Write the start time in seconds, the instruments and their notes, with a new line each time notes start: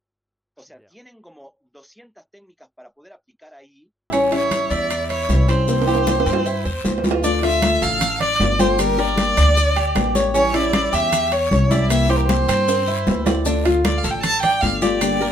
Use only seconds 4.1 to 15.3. Already playing: upright bass A1
4.12 nylon-string guitar E3 G3 C#4 E4, cuban tres C#4, high conga, high timbale, long guiro, maracas
4.31 nylon-string guitar G3 C#4 E4, cuban tres E4, violin C#5, high conga, high timbale, maracas
4.51 nylon-string guitar E3 G3 C#4 E4, high conga, high timbale, short guiro, maracas
4.70 upright bass E2, cuban tres E4, violin D5, short guiro, maracas
4.90 muted nylon-string guitar stroke, high conga, high timbale, long guiro, maracas
5.09 cuban tres E4, violin C#5, high conga, high timbale, maracas
5.29 upright bass C2, nylon-string guitar E3 G3 C#4 E4, high conga, low timbale, short guiro, maracas
5.48 nylon-string guitar G3 C#4 E4, cuban tres C4, violin C5, high timbale, short guiro, maracas
5.67 nylon-string guitar C3 E3 A#3 C4 E4, high conga, high timbale, long guiro, maracas
5.82 high timbale
5.87 nylon-string guitar E3 A#3 C4 E4, cuban tres G4, high conga, maracas
5.95 high timbale
6.07 nylon-string guitar E3 A#3 C4 E4, high conga, low timbale, short guiro, maracas
6.20 high timbale
6.26 upright bass G2, cuban tres C4, high conga, short guiro, maracas
6.33 low timbale
6.45 cuban tres E4, muted nylon-string guitar stroke, high conga, long guiro, maracas
6.65 upright bass E2, cuban tres C5, high conga, maracas
6.84 upright bass D2, nylon-string guitar E3 A#3 C4 E4, high conga, low timbale, short guiro, maracas
6.98 low timbale
7.04 nylon-string guitar E3 A#3 C4 E4, cuban tres F4, high conga, short guiro, maracas
7.11 low timbale
7.23 nylon-string guitar D3 A3 D4 F4, cuban tres D4, violin D5, high conga, long guiro, maracas
7.42 nylon-string guitar A3 D4 F4, cuban tres F4, violin E5, high conga, high timbale, maracas
7.62 nylon-string guitar D3 A3 D4 F4, high conga, high timbale, short guiro, maracas
7.82 upright bass A1, cuban tres A4, violin F5, short guiro, maracas
8.01 muted nylon-string guitar stroke, high conga, low conga, high timbale, long guiro, maracas
8.20 cuban tres D5, violin D5, high conga, low conga, high timbale, maracas
8.40 upright bass G1, nylon-string guitar D3 A3 D4 F4, high conga, low timbale, short guiro, maracas
8.59 nylon-string guitar A3 D4 F4, cuban tres G4, violin C5, high conga, short guiro, maracas
8.78 nylon-string guitar D3 G3 A#3 D4 G4, violin A#4, high conga, high timbale, long guiro, maracas
8.98 nylon-string guitar G3 A#3 D4 G4, cuban tres A#4, violin D5, high conga, maracas
9.17 nylon-string guitar G3 A#3 D4 G4, high conga, high timbale, short guiro, maracas
9.37 upright bass D2, cuban tres D4, high conga, high timbale, short guiro, maracas
9.56 muted nylon-string guitar stroke, high conga, long guiro, maracas
9.76 cuban tres G4, high conga, high timbale, maracas
9.95 upright bass A1, nylon-string guitar G3 A#3 D4 G4, high conga, high timbale, low timbale, short guiro, maracas
10.15 nylon-string guitar G3 A#3 D4 G4, cuban tres C#5, high conga, short guiro, maracas
10.34 nylon-string guitar E3 G3 C#4 E4, cuban tres C#4, violin C#5, high conga, long guiro, maracas
10.54 nylon-string guitar G3 C#4 E4, cuban tres E4, violin D5, high conga, high timbale, maracas
10.73 nylon-string guitar E3 C#4, high conga, high timbale, short guiro, maracas
10.93 upright bass E2, cuban tres G4, violin E5, short guiro, maracas
11.12 muted nylon-string guitar stroke, high conga, low conga, high timbale, long guiro, maracas
11.32 cuban tres C#5, violin C#5, high conga, high timbale, maracas
11.50 upright bass C2, nylon-string guitar E3 G3 C#4 E4, high conga, short guiro, maracas
11.70 nylon-string guitar G3 C#4 E4, cuban tres E4, violin D5, high conga, short guiro, maracas
11.89 nylon-string guitar C3 E3 A#3 C4 E4, violin E5, high timbale, long guiro, maracas
12.09 nylon-string guitar E3 A#3 C4 E4, cuban tres G4, violin C5, high conga, maracas
12.16 violin A#4
12.24 violin C5
12.28 nylon-string guitar E3 A#3 C4 E4, high conga, high timbale, short guiro, maracas
12.48 upright bass G2, cuban tres C4, high conga, high timbale, short guiro, maracas
12.68 muted nylon-string guitar stroke, high conga, high timbale, long guiro, maracas
12.87 cuban tres E4, high conga, maracas
13.07 upright bass D2, nylon-string guitar E3 A#3 C4 E4, high conga, low timbale, short guiro, maracas
13.26 nylon-string guitar E3 A#3 C4 E4, cuban tres D5, high conga, low timbale, short guiro, maracas
13.45 nylon-string guitar D3 A3 D4 F4, cuban tres D4, high conga, long guiro, maracas
13.65 nylon-string guitar A3 D4 F4, cuban tres F4, high conga, high timbale, maracas
13.84 nylon-string guitar D3 A3 D4 F4, violin D5, high conga, high timbale, short guiro, maracas
13.98 violin F5
14.04 upright bass A1, cuban tres A4, short guiro, maracas
14.11 violin G5
14.23 violin A5, muted nylon-string guitar stroke, high conga, low conga, high timbale, long guiro, maracas
14.43 cuban tres D5, violin G5, high conga, low conga, high timbale, maracas
14.61 upright bass G1, nylon-string guitar D3 A3 D4 F4, violin F5, high conga, short guiro, maracas
14.82 nylon-string guitar A3 D4 F4, cuban tres G4, violin D5, high conga, short guiro, maracas
15.01 nylon-string guitar D3 G3 A#3 D4 G4, high conga, high timbale, long guiro, maracas
15.20 nylon-string guitar G3 A#3 D4 G4, cuban tres A#4, high conga, maracas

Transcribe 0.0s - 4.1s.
O sea, tienen como 200 técnicas para poder aplicar ahí,